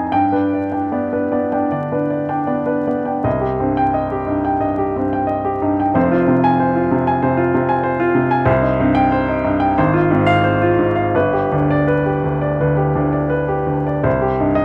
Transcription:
Already playing: F2 C4 D#4 C5 D#5 G#5
0.12 G2 G5
0.32 D4 B4
0.53 D5
0.72 D4 G5
0.92 B3 D5
1.13 D4 B4
1.32 B3 D5
1.52 D4 G5
1.72 D3 D5
1.92 D4 B4
2.10 D5
2.29 D4 G5
2.47 B3 D5
2.66 D4 B4
2.87 B3 D5
3.05 D4 G5
3.24 C2 D#5
3.41 G4
3.60 G2 C4
3.77 G5
3.94 D#5
4.12 G4
4.27 G2 D#4
4.45 G5
4.61 G2 D#5
4.78 G4
4.96 G2 C4
5.13 G5
5.27 D#5
5.45 G4
5.62 G2 D#4
5.80 G5
5.94 F1 F2 C5
6.12 F4
6.28 C3 C4
6.44 G#5
6.60 C5
6.76 F4
6.91 C3
7.07 G#5
7.22 C3 C5
7.37 F4
7.54 C3 C4
7.69 G#5
7.84 C5
8.00 F4
8.15 C3
8.31 G#5
8.45 C2 C5
8.62 D#4
8.80 G2 C4
8.95 G5
9.12 C5
9.28 D#4
9.45 G2 D#4
9.60 G5
9.78 G#1 C5
9.94 F4
10.11 G#2 C4
10.26 F5
10.44 C5
10.62 F4
10.79 G#2
10.95 F5
11.15 G1 B4
11.33 G4
11.52 D2 D4
11.71 D5
11.88 B4
12.06 G4
12.24 D2
12.41 D5
12.60 D2 B4
12.77 G4
12.95 D2 D4
13.13 D5
13.30 B4
13.48 G4
13.67 D2
13.87 D5
14.04 C2 C5
14.22 G4
14.40 G2 D#4
14.55 D#5

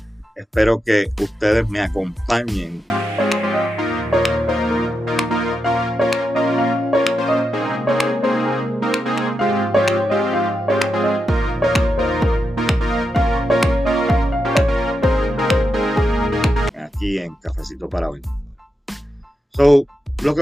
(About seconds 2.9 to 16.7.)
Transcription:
Already playing: G#2 F3 G4 F5, downlifter
3.18 G#3 C4 F4 G#4 C#5
3.32 finger snap
3.43 G#3 C4 F4 G4
3.54 D#5
3.78 D#2 A#2 A#3 D#4 F4 A#4
4.13 A#3 D#4 F4 A#4 C#5
4.25 finger snap
4.48 A#3 D#4 F4 A#4 C5
4.71 A#4
5.07 A#3 D#4 F4 A#4
5.19 finger snap
5.31 A#3 D#4 F4 A#4
5.64 A#3 C#4 F4 A#4 F5
5.99 A#3 C#4 F4 A#4 C#5
6.13 finger snap
6.35 A#3 C#4 F4 A#4 D#5
6.58 F5
6.93 A#3 C#4 F4 A#4 C#5
7.07 finger snap
7.18 A#3 C#4 F4 C5
7.28 D#5
7.53 C3 G#3 A#3 C4 D#4 G#4
7.87 A#3 C4 D#4 G#4 C#5
8.00 finger snap
8.22 A#3 C4 D#4 G#4 C5
8.46 A#4
8.82 A#3 C4 D#4 A#4
8.94 finger snap
9.06 A#3 C4 D#4 G#4
9.18 finger snap
9.39 G#2 F3 G#3 C4 F4 G4 F5
9.74 G#3 C4 F4 G4 C#5
9.88 finger snap
10.10 G#3 C4 F4 G4 D#5
10.33 F5
10.68 G#3 C4 F4 G4 C#5
10.82 finger snap
10.93 G#3 C4 F4 G#4
11.03 D#5
11.28 D#2 A#2 A#3 D#4 F4 A#4, kick
11.62 A#3 D#4 F4 A#4 C#5
11.75 finger snap, kick
11.98 A#3 D#4 F4 A#4 C5
12.21 A#4, kick
12.57 A#3 D#4 F4 A#4
12.69 finger snap, kick
12.81 A#3 D#4 F4 A#4
13.15 A#3 C#4 F4 A#4 F5, kick
13.50 A#3 C#4 F4 A#4 C#5
13.63 finger snap, kick
13.85 A#3 C#4 F4 A#4 D#5
14.08 F5, kick
14.32 F5
14.45 A#3 C#4 F4 G4
14.55 C#5, finger snap, kick
14.68 A#3 C#4 F4 A#4
15.02 C3 G#3 A#3 C4 D#4 G#4 A#4 C5, kick
15.38 C4 D#4 G#4 A#4
15.49 C5, finger snap, kick
15.74 C4 D#4 G#4 A#4
15.96 D#2 A#2 A#3 D#4 G#4 A#4, kick
16.32 A#3 D#4 G#4 A#4
16.44 finger snap, kick
16.56 A#3 D#4 G#4 A#4

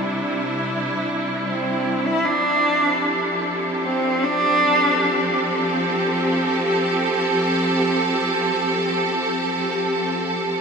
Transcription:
Already playing: C3 G3 D4 E4
1.47 C4
2.07 E4
2.25 F3 D4
2.49 C4
2.62 G4
2.86 A4
3.83 C4
4.23 D4

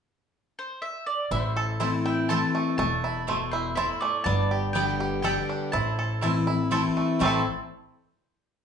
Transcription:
0.59 C5
0.82 E5
1.06 D5
1.31 A1 A2 E4 C5 E5
1.56 A4
1.80 E3 A3 C4 E4 C5 A5
2.06 E4 G5
2.29 E3 A3 C4 E4 A4 C5 A5
2.55 A3
2.78 E1 E2 A3 A5
3.04 E4
3.27 B2 A3 E4 C5 A5
3.51 E4 C5
3.75 A2 A3 E4 C5 E5 A5
4.01 A3 D5
4.24 G1 G2 B3 D5 A5
4.51 G4
4.73 D3 G3 B3 G4 D5 G5
5.00 G4
5.22 D3 G3 B3 G4 A4 D5 G5
5.49 D4
5.72 A1 A2 E4 C5 A5
5.99 A4
6.21 E3 A3 C4 E4 C5 A5
6.47 C4 E4
6.71 E3 A3 C4 E4 A4 C5 A5
6.97 A3
7.19 A1 A2 E3 A3 C4 E4 C5 A5
7.25 E4 A4

